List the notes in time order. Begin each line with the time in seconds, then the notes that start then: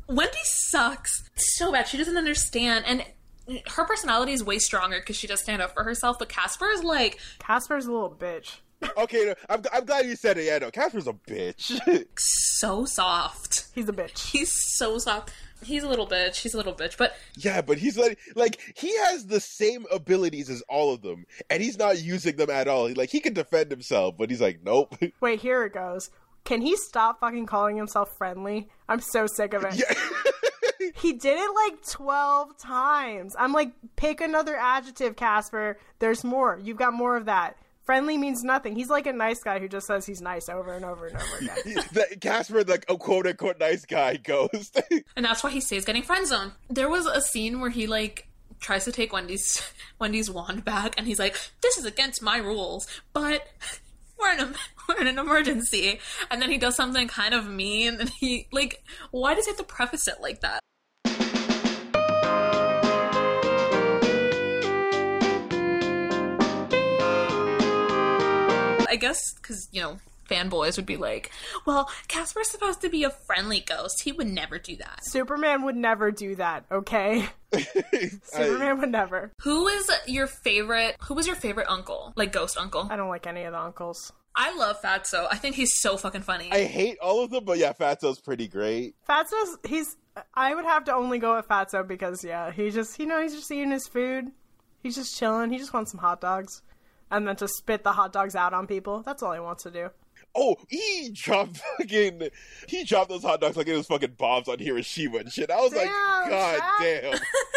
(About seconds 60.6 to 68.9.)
61.05 snare
61.20 snare
61.34 snare
61.49 snare
61.64 snare
61.94 D#5, mid tom
62.09 mid tom
62.22 G#1 C3 F3 G#3 C4 D#4 F4 C5, kick, closed hi-hat
62.53 G1 G#3 C4 D#4 C5, kick, closed hi-hat
62.67 G3 D#4 G4
62.81 D#3 G#3 C4 D#4 G#4 C5, snare, closed hi-hat
63.12 G#1 G#3 C4 D#4 C5, kick, closed hi-hat
63.41 G1 G3 A#3 D#4 A#4 C5, kick, closed hi-hat
63.57 snare
63.71 A#1 D#3 G3 A#3 D#4 G4 A#4 C5, closed hi-hat
64.01 G1 G3 A#3 D#4 A#4 B4, snare, closed hi-hat
64.31 G1 G3 D4 F4 B4, kick, closed hi-hat
64.62 G4, closed hi-hat
64.91 G1 G3 D4 F4 D5, closed hi-hat
65.21 G3 D4 F4 G4 B4, snare, closed hi-hat
65.50 F1 G3 D4 F4 B4, kick, closed hi-hat
65.80 G1 G3 C4 D#4 C5, kick, closed hi-hat
66.10 F1 G3 C4 D#4 C5, closed hi-hat
66.39 G1 G3 C4 D#4 D5, snare, closed hi-hat
66.69 A1 G3 C4 D#4 C5, closed hi-hat
66.98 G#1 C3 F3 G#3 C4 D#4 F4 C5, kick, closed hi-hat
67.29 G1 G#3 C4 D#4 G#4 C5, kick, closed hi-hat
67.44 G3 D#4 G4
67.59 D#3 G#3 C4 D#4 G#4 C5, snare, closed hi-hat
67.88 G#1 G#3 C4 D#4 G4 C5, kick, closed hi-hat
68.18 G1 G3 A#3 D#4 A#4, kick, closed hi-hat
68.47 A#1 D#3 G3 A#3 D#4 G4 A#4 C5, closed hi-hat
68.78 G1 G3 A#3 D#4 A#4, snare, closed hi-hat